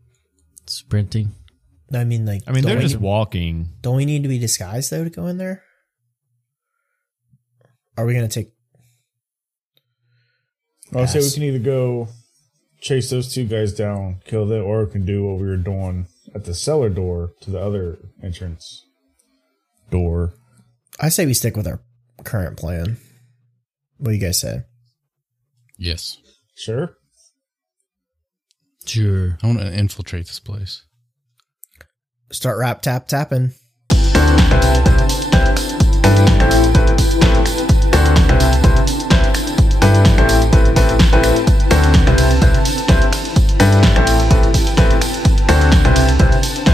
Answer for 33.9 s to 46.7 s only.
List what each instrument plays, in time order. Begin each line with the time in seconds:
Already playing: ambient pad C4 A5
33.91 kick, closed hi-hat, crash, tambourine
34.02 ambient pad C5, closed hi-hat, tambourine
34.15 fm bass D2, grand piano D3 C4 D4 F#4 A4 C5, finger snap, open hi-hat, tambourine
34.28 closed hi-hat, tambourine
34.38 kick, snare, closed hi-hat, tambourine
34.51 fm bass C2, grand piano C3 C4 E4 G4 B4 C5, finger snap, closed hi-hat
34.62 ambient pad E4, open hi-hat, tambourine
34.74 closed hi-hat, tambourine
34.86 fm bass C2, grand piano C3 C4 E4 G4 B4 C5, kick, closed hi-hat, tambourine
34.98 closed hi-hat, tambourine
35.05 ambient pad G5
35.09 open hi-hat, tambourine
35.22 closed hi-hat, tambourine
35.32 fm bass C2, grand piano C4 E4 G4 B4 C5, kick, snare, closed hi-hat, tambourine
35.45 closed hi-hat, tambourine
35.57 finger snap, open hi-hat, tambourine
35.69 ambient pad B4, closed hi-hat, tambourine
35.80 kick, closed hi-hat, tambourine
35.93 closed hi-hat, tambourine
36.00 ambient pad A5
36.04 fm bass G2, grand piano G3 D4 E4 G4 A4 B4, finger snap, open hi-hat, tambourine
36.17 closed hi-hat, tambourine
36.27 kick, snare, closed hi-hat, tambourine
36.40 fm bass A1, grand piano A2 C4 E4 G4 A4 C5, finger snap, closed hi-hat, tambourine
36.51 ambient pad C4, open hi-hat, tambourine
36.63 closed hi-hat, tambourine
36.75 fm bass A1, grand piano A2 C4 E4 G4 A4 B4, kick, closed hi-hat, tambourine
36.87 closed hi-hat, tambourine
36.98 kick, open hi-hat, tambourine
37.11 closed hi-hat, tambourine
37.21 fm bass A1, grand piano A2 C4 E4 G4 A4 B4, kick, snare, closed hi-hat, tambourine
37.34 closed hi-hat, tambourine
37.46 finger snap, open hi-hat, tambourine
37.58 closed hi-hat, tambourine
37.69 kick, closed hi-hat, tambourine
37.82 closed hi-hat, tambourine
37.93 fm bass D2, grand piano D3 C4 D4 F#4 A4 C5, finger snap, open hi-hat, tambourine
38.06 closed hi-hat, tambourine
38.16 kick, snare, closed hi-hat, tambourine
38.28 fm bass C2, grand piano C3 C4 E4 G4 B4 C5, finger snap, closed hi-hat, tambourine
38.40 ambient pad E4, open hi-hat, tambourine
38.53 ambient pad G5, closed hi-hat, tambourine
38.64 fm bass C2, grand piano C3 C4 E4 G4 B4 C5, kick, closed hi-hat, tambourine
38.76 closed hi-hat, tambourine
38.87 open hi-hat, tambourine
38.99 closed hi-hat, tambourine
39.10 fm bass C2, grand piano C4 E4 G4 B4 C5, kick, snare, closed hi-hat, tambourine
39.24 closed hi-hat, tambourine
39.34 finger snap, open hi-hat, tambourine
39.47 closed hi-hat, tambourine
39.54 ambient pad B4
39.58 kick, closed hi-hat, tambourine
39.71 closed hi-hat, tambourine
39.77 ambient pad A5
39.82 fm bass G2, grand piano G3 D4 E4 G4 A4 B4, finger snap, open hi-hat, tambourine
39.95 closed hi-hat, tambourine
40.05 kick, snare, closed hi-hat, tambourine
40.18 fm bass A1, grand piano A2 C4 E4 G4 A4 C5, finger snap, closed hi-hat, tambourine
40.29 ambient pad C4, open hi-hat, tambourine
40.42 closed hi-hat, tambourine
40.53 fm bass A1, grand piano A2 C4 E4 G4 A4 B4, kick, closed hi-hat, tambourine
40.65 closed hi-hat, tambourine
40.76 fm bass A1, grand piano A2 C4 E4 G4 A4 B4, kick, open hi-hat, tambourine
40.89 closed hi-hat, tambourine
40.99 kick, snare, closed hi-hat, tambourine
41.13 fm bass A1, grand piano A2 C4 E4 G4 A4 B4, closed hi-hat, tambourine
41.23 finger snap, open hi-hat, tambourine
41.36 closed hi-hat, tambourine
41.47 kick, closed hi-hat, tambourine
41.60 closed hi-hat, tambourine
41.71 fm bass D2, grand piano D3 C4 D4 F#4 A4 C5, finger snap, open hi-hat, ride, tambourine
41.84 closed hi-hat, tambourine
41.94 kick, snare, closed hi-hat, tambourine
42.07 fm bass C2, grand piano C3 C4 E4 G4 B4 C5, finger snap, closed hi-hat, tambourine
42.18 ambient pad E4, open hi-hat, ride, tambourine
42.30 closed hi-hat, tambourine
42.42 fm bass C2, grand piano C3 C4 E4 G4 B4 C5, kick, closed hi-hat, tambourine
42.54 closed hi-hat, tambourine
42.61 ambient pad G5
42.65 open hi-hat, ride, tambourine
42.78 closed hi-hat, tambourine
42.88 fm bass C2, grand piano C4 E4 G4 B4 C5, kick, snare, closed hi-hat, tambourine
43.02 closed hi-hat, tambourine
43.13 finger snap, open hi-hat, ride, tambourine
43.25 closed hi-hat, tambourine
43.36 kick, closed hi-hat, tambourine
43.49 closed hi-hat, tambourine
43.54 ambient pad B4 A5
43.60 fm bass G2, grand piano G3 D4 E4 G4 A4 B4, finger snap, open hi-hat, ride, tambourine
43.72 closed hi-hat, tambourine
43.83 kick, snare, closed hi-hat, tambourine
43.96 fm bass A1, grand piano A2 C4 E4 G4 A4 C5, finger snap, closed hi-hat, tambourine
44.07 ambient pad C4, open hi-hat, ride, tambourine
44.20 closed hi-hat, tambourine
44.31 fm bass A1, grand piano A2 C4 E4 G4 A4 B4, kick, closed hi-hat, tambourine
44.43 closed hi-hat, tambourine
44.54 kick, open hi-hat, ride, tambourine
44.67 closed hi-hat, tambourine
44.77 fm bass A1, grand piano A2 C4 E4 G4 A4 B4, kick, snare, closed hi-hat, tambourine
44.90 closed hi-hat, tambourine
45.01 finger snap, open hi-hat, ride, tambourine
45.14 closed hi-hat, tambourine
45.25 kick, closed hi-hat, tambourine
45.38 closed hi-hat, tambourine
45.49 fm bass D2, grand piano D3 C4 D4 F#4 A4 C5, finger snap, open hi-hat, ride, tambourine
45.61 closed hi-hat, tambourine
45.72 kick, snare, closed hi-hat, tambourine
45.85 fm bass C2, grand piano C3 C4 E4 G4 B4 C5, finger snap, closed hi-hat, tambourine
45.96 ambient pad E4, open hi-hat, ride, tambourine
46.08 closed hi-hat, tambourine
46.19 fm bass C2, grand piano C3 C4 E4 G4 B4 C5, kick, closed hi-hat, tambourine
46.32 ambient pad G5, closed hi-hat, tambourine
46.43 open hi-hat, ride, tambourine
46.55 closed hi-hat, tambourine
46.66 fm bass C2, grand piano C4 E4 G4 B4 C5, kick, snare, closed hi-hat, tambourine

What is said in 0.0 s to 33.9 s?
Sprinting. I mean, like, i mean don't they're we, just walking don't we need to be disguised though to go in there? Are we gonna take? I would say we can either go chase those two guys down, kill them, or we can do what we were doing at the cellar door to the other entrance door. I say we stick with our current plan. What do you guys say? Yes. Sure. Sure. I want to infiltrate this place. Start rap tap tapping.